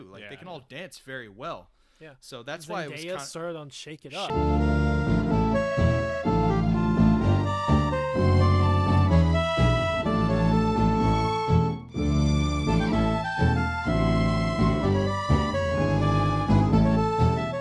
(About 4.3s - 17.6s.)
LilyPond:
<<
  \new Staff \with { instrumentName = "Violin section" } { \time 4/4 \key d \minor \tempo 4 = 126 f''2 e''2 | f''4 a''4 bes''2 | c'''4 a''4 b''2 | a''2 cis'''4. r8 |
d'''2 a''2 | c'''2 b''2 | gis''2 a''2 | }
  \new Staff \with { instrumentName = "Bandoneon" } { \time 4/4 \key d \minor a'8 bes'4~ bes'16. bes'32 a'8 cis''4. | a'8 g'8 f'4. d''4 c''8~ | c''8 d''4. cis''8 e''4. | d''8 cis''8 a'2~ a'8 r8 |
r4. a''16 g''16 \tuplet 3/2 { e''4 g''8~ g''8 f''4 } | e''2 d''16 cis''16 d''4 cis''8~ | cis''8 d''4 b'16 gis'16 a'16 cis''16 a'8~ \tuplet 3/2 { a'8 e''8 cis''8 } | }
  \new Staff \with { instrumentName = "String section" } { \time 4/4 \key d \minor <f d' f'>4. <a d' f'>8 <a cis' e'>8 r8 <a cis' e'>8 r8 | <a d' f'>4. <a d' f'>8 <bes d' g'>8 r8 <bes d' g'>8 r8 | <c' d' fis'>4. <c' d' fis'>8 <d' e' gis'>8 r8 <d' e' gis'>8 r8 | <d' f' a'>4. <d' f' a'>8 <cis' e' a'>8 r8 <cis' e' a'>8 r8 |
<d' f' a'>4. <d' f' a'>8 <cis' e' a'>8 r8 <cis' e' a'>8 r8 | <c' d' fis'>4. <c' d' fis'>8 <b d' g'>8 r8 <b d' g'>8 r8 | <d' e' gis'>4. <d' e' gis'>8 <cis' g' a'>8 r8 <cis' g' a'>8 r8 | }
  \new Staff \with { instrumentName = "Grand piano" } { \clef bass \time 4/4 \key d \minor <d, d f f'>4. <a,, a, d f a f'>8 <a,, a, cis e a e'>8 r8 <e,, e, cis e a e'>8 r8 | <a,, a, d f a f'>4. <a,, a, d f a f'>8 <g,, g, d g bes g'>8 r8 <d, d g bes g'>8 r8 | <fis, d fis a c' fis'>4. <fis, d fis a c' fis'>8 <e, e b d' gis'>8 r8 <b,, b, e b d' gis'>8 r32 fis,,32 g,,32 gis,,32 | <a,, a, f a d' a'>4. <a,, a, f a d' a'>8 <a,, a, e a cis' a'>8 r8 <e,, e, e a cis' a'>8 r8 |
<d, d f a d' a'>4. <a,, a, f a d' a'>8 <a,, a, e a cis' a'>8 r8 <e,, e, e a cis' a'>8 r8 | <a,, a, d a c' fis'>4. <a,, a, d a c' fis'>8 <g,, g, d g b g'>8 r8 <d, d g b g'>8 r32 f,,32 fis,,32 g,,32 | <gis,, gis, d gis b e'>4. <gis,, gis, d gis b e'>8 <a,, a, cis g a e'>8 r8 <e,, e, cis g a e'>8 r8 | }
  \new Staff \with { instrumentName = "Double bass" } { \clef bass \time 4/4 \key d \minor d,4. a,,8 a,,8 r8 e,,8 r8 | a,,4. a,,8 g,,8 r8 d,8 r8 | fis,,4. fis,,8 e,8 r8 b,,8 g,,8 | a,,4. a,,8 a,,8 r8 e,,8 r8 |
d,4. a,,8 a,,8 r8 e,,8 r8 | a,,4. a,,8 g,,8 r8 d,8 fis,,8 | gis,,4. gis,,8 a,,8 r8 e,,8 r8 | }
>>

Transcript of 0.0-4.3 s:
Like Yeah. they can all dance very well. Yeah. So that's why it was Zendaya kind started on Shake It Up.